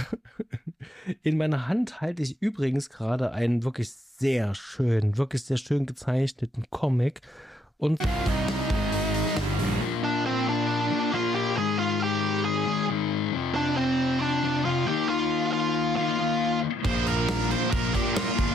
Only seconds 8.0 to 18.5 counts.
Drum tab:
CC |----------------|----------------|----------------|----------------|
HH |o-o-o-o-o-o-o-o-|----------------|----------------|----------------|
SD |----o------oo---|----------------|----------------|----------------|
BD |o-o---o---------|----------------|----------------|----------------|

CC |----------------|x-x-x-x-x-x-x-x-|
HH |----------------|----------------|
SD |----------------|----oo------o---|
BD |----------------|o-------o-o---o-|